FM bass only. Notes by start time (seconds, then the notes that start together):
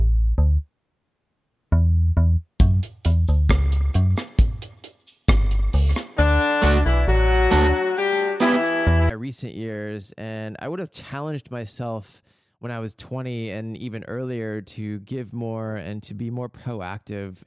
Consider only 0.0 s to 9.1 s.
Already playing: A1
0.38 D2
1.72 E2
2.17 E2
2.61 F#2
3.06 E2
3.29 D2
3.50 C#2
3.95 F#2
5.29 G1
5.74 C#2
6.19 D2
6.64 C#2
6.86 B1
7.08 A1
7.53 D2
8.87 E2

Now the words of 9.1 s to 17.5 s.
recent years. And I would have challenged myself when I was 20 and even earlier to give more and to be more proactive